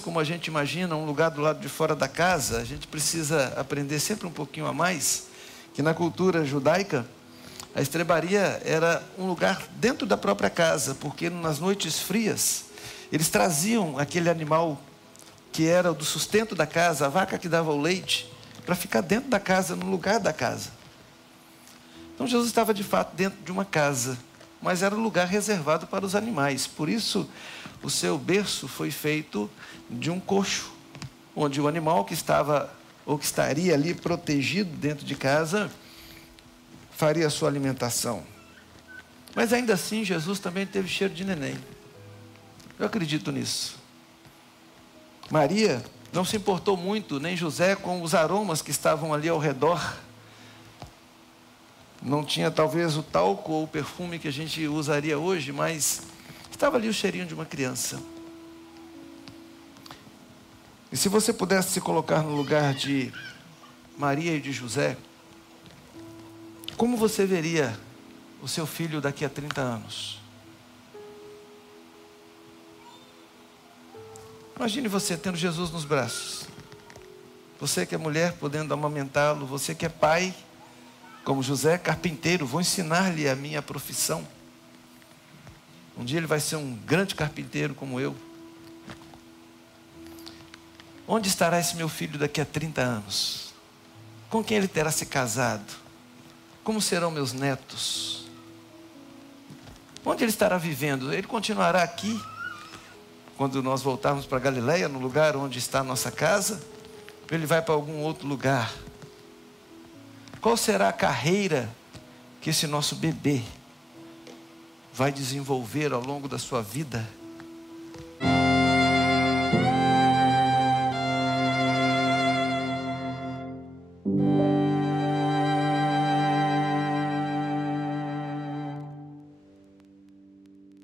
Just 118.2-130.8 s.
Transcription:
118.23 F2 C3 F5
119.50 B2 F3 A3 C4 F#5
119.70 C3 G5
120.91 C3 F5
124.05 G2
124.12 D3
124.19 D3 B3 G5
124.26 D4
124.33 G4
124.39 D5

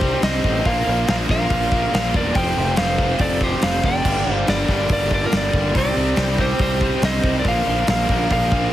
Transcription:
Already playing: C2 C3 G3 C4 G4 C5
0.01 C3 G3 C4 D#4, kick
0.22 C2 C3 G3 C4 D#4 C5 D#5, snare, open hi-hat
0.44 A1 C3 G3 C4 D#4, kick
0.65 A#1 A#2 F3 A#3 D4 F4 A#4 C5 F5, kick, open hi-hat
0.87 A#1 A#2 F3 A#3 D4
1.08 A#1 A#2 F3 A#3 D4 F5, snare, open hi-hat
1.12 A#4
1.28 A#1 A#2 F3 A#3 D4 A#4 F5, kick, snare
1.32 A#2
1.50 A#1 A#2 F3 A#3 D4, kick, open hi-hat
1.71 A#2 F3 A#3 D4, kick
1.93 A#1 A#2 F3 A#3 D4 A#4 F5, snare, open hi-hat
2.12 E1 A#2 F3 A#3 D4, kick
2.16 A#4 D5
2.33 F1 F2 C3 F3 A3 C4 G4 G5, kick, open hi-hat
2.38 C5
2.54 F1 F2 C3 F3 A3 C4
2.75 F1 F2 C3 F3 A3 C4 F5, snare, open hi-hat
2.81 C5
2.97 F2 C3 F3 A3 C4, kick
3.02 F2
3.18 F1 F2 C3 F3 A3 C4 D5, kick, open hi-hat
3.23 A4
3.40 F2 C3 F3 A3 C4 C5, kick
3.44 G4
3.61 F1 F2 C3 F3 A3 C4 F5, snare, open hi-hat
3.66 C5
3.83 F1 F2 C3 F3 A3 C4 D5 G5, kick
4.04 G1 G2 D3 G3 A#3 D4 A5, kick, crash
4.26 G1 G2 D3 G3 A#3 D4
4.31 C5 F5
4.47 G1 G2 D3 G3 A#3 D4 A#4 D5, snare, open hi-hat
4.67 G1 G2 D3 G3 A#3 D4, kick, snare
4.71 G2
4.89 G1 G2 D3 G3 A#3 D4 A#4 D5, kick, open hi-hat
5.10 G2 D3 G3 A#3 D4 A#4, kick
5.15 D5
5.24 F4 A#4
5.31 G1 G2 D3 G3 A#3 D4 A#4, snare, open hi-hat
5.37 D5
5.53 G1 G2 D3 G3 A#3 D4, kick
5.73 C2 C3 G3 C4 D#4 G4 C5, kick, open hi-hat
5.78 G4 D5
5.96 C2 C3 G3 C4 D#4
6.16 C2 C3 G3 C4 D#4, snare, open hi-hat
6.38 C3 G3 C4 D#4 G4 C5, kick
6.59 C2 C3 G3 C4 D#4 G4 C5, kick, open hi-hat
6.81 C3 G3 C4 D#4, kick
7.02 C2 C3 G3 C4 D#4 C5 D#5, snare, open hi-hat
7.23 C2 C3 G3 C4 D#4, kick
7.38 A#4 D5
7.42 A#1 A#2 D3 A#3 F4 A#4 C5, kick, open hi-hat
7.47 F3 A#3 D4 F5
7.66 A#1 A#2 D3 F3 A#3 D4
7.87 A#1 A#2 D3 F3 A#3 D4 A#4 F5, snare, open hi-hat
8.09 A#1 A#2 D3 F3 A#3 D4, kick
8.30 A#1 A#2 D3 F3 A#3 D4 A#4 F5, kick, open hi-hat
8.52 A#2 D3 F3 A#3 D4, kick

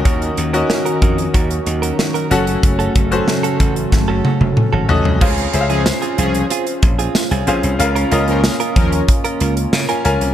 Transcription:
Already playing: D#3 C#4 D#4 F#4 A#4 D#5
0.05 D#2 C#4 F#4 A#4, kick, closed hi-hat
0.22 closed hi-hat
0.37 D#2, muted clean electric guitar stroke, closed hi-hat
0.53 C#4 F#4 A#4 D#5, closed hi-hat
0.70 muted clean electric guitar stroke, snare
0.85 C#4 F#4 A#4, closed hi-hat
1.02 F2 C#4 F#4 A#4, kick, closed hi-hat
1.18 muted clean electric guitar stroke, closed hi-hat
1.34 D#2 C#4 F#4 A#4, kick, closed hi-hat
1.50 muted clean electric guitar stroke, closed hi-hat
1.66 D#2, muted clean electric guitar stroke, closed hi-hat
1.82 C#4 F#4 A#4, closed hi-hat
1.99 muted clean electric guitar stroke, snare
2.14 C#4 F#4 A#4, closed hi-hat
2.30 F#1 C#3 F#3 A3 C#4 F#4 A4 F#5, closed hi-hat
2.47 muted clean electric guitar stroke, closed hi-hat
2.63 F#1, muted clean electric guitar stroke, kick, closed hi-hat
2.79 C#4 F#4 A4, closed hi-hat
2.95 F#1 C#4 F#4 A4, kick, closed hi-hat
3.11 C#4 F#4 A4 C5, muted clean electric guitar stroke, closed hi-hat
3.27 muted clean electric guitar stroke, snare
3.43 C#4 F#4 A4, closed hi-hat
3.59 A1 C#4 F#4 A4, kick, closed hi-hat
3.76 muted clean electric guitar stroke, closed hi-hat
3.92 G#1, muted clean electric guitar stroke, kick, snare
4.08 F#1 C#4 F#4 A4
4.24 C#4 F#4 A4, high tom
4.41 F#1, muted clean electric guitar stroke, high tom
4.57 muted clean electric guitar stroke, mid tom
4.73 G#1 C#4 F#4 A4
4.89 A1 C#4 F#4 A4 D#5, floor tom
5.05 C2, muted clean electric guitar stroke, floor tom
5.21 C#2 C#3 C4 C#4 F4 G#4 C5 F5, kick, crash
5.38 closed hi-hat
5.53 C#2 C#4 G#4 C5 E5, closed hi-hat
5.61 F5
5.70 F3 C4 C#4 F4 G#4, closed hi-hat
5.86 muted clean electric guitar stroke, snare, tambourine
6.02 C4 F4 G#4, closed hi-hat
6.18 C2 F3 C4 C#4 F4 G#4, closed hi-hat
6.34 muted clean electric guitar stroke, closed hi-hat
6.50 C4 F4 G#4, closed hi-hat
6.67 muted clean electric guitar stroke, closed hi-hat
6.83 A#1, muted clean electric guitar stroke, kick, closed hi-hat
6.99 C4 F4 G#4, closed hi-hat
7.15 muted clean electric guitar stroke, snare, tambourine
7.31 C2 C4 F4 G#4, closed hi-hat
7.47 A#1 C4 C#4 F4 G#4 C5 F5, closed hi-hat
7.63 C2, muted clean electric guitar stroke, closed hi-hat
7.79 C#2 C#3 A#3 C#4 F4 A#4 F5, muted clean electric guitar stroke, closed hi-hat
7.96 C#4 F4 A#4, closed hi-hat
8.11 C#2 C#4 F4 A#4 D#5, closed hi-hat
8.28 F3 C#4 A#4, muted clean electric guitar stroke, closed hi-hat
8.44 muted clean electric guitar stroke, snare, tambourine
8.60 C#4 F4 A#4, closed hi-hat
8.76 D#2 F3 C#4 F4 A#4, kick, closed hi-hat
8.92 muted clean electric guitar stroke, closed hi-hat
9.08 muted clean electric guitar stroke, kick, closed hi-hat
9.24 C#4 F4 A#4, closed hi-hat
9.40 C#2 C#4 F4 A#4, closed hi-hat
9.57 muted clean electric guitar stroke, closed hi-hat
9.73 C#3 F5, muted clean electric guitar stroke, snare, tambourine
9.89 C#4 F4 A#4 G#5, closed hi-hat
10.05 C#2 C#4 F4 A#4 G#5 A#5, closed hi-hat
10.21 C2, muted clean electric guitar stroke, closed hi-hat

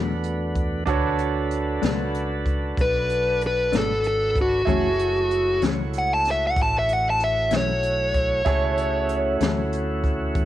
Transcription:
Already playing: E2 B2 F#3 A3 D4 F#4 A4 B4 C#5
0.24 closed hi-hat
0.55 kick, closed hi-hat
0.85 D2 D4 F#4 A4 B4 C#5, kick, closed hi-hat
1.19 closed hi-hat
1.51 closed hi-hat
1.82 C#2 B2 F#3 A3 D4, snare, closed hi-hat
2.14 closed hi-hat
2.46 kick, closed hi-hat
2.77 B1 B4, kick, closed hi-hat
3.09 closed hi-hat
3.41 closed hi-hat
3.47 B4
3.72 G#1 B2 F#3 A3 D4, snare, closed hi-hat
3.77 A4
4.04 A4, closed hi-hat
4.36 kick, closed hi-hat
4.41 F#4
4.65 F#1 F#2 E3 A3 C#4 E4 F#4 G#4 A4 C#5, kick, closed hi-hat
4.99 closed hi-hat
5.31 closed hi-hat
5.62 C#2 F#2 E3 A3 C#4, snare, closed hi-hat
5.93 closed hi-hat
5.99 F#5
6.14 A5
6.25 snare, closed hi-hat
6.31 E5
6.47 F#5
6.57 A1, kick, closed hi-hat
6.63 A5
6.79 E5
6.89 closed hi-hat
6.93 F#5
7.10 A5
7.20 closed hi-hat
7.24 E5
7.51 B1 F#2 E3 A3 C#4, snare, closed hi-hat
7.57 C#5
7.83 closed hi-hat
8.14 kick, closed hi-hat
8.45 C#2 A3 C#4 E4 F#4 G#4 A4 C#5, kick, closed hi-hat
8.77 closed hi-hat
9.09 closed hi-hat
9.40 D2 F#2 E3 A3 C#4, snare, closed hi-hat
9.73 closed hi-hat
10.04 kick, closed hi-hat
10.35 E2, kick, closed hi-hat

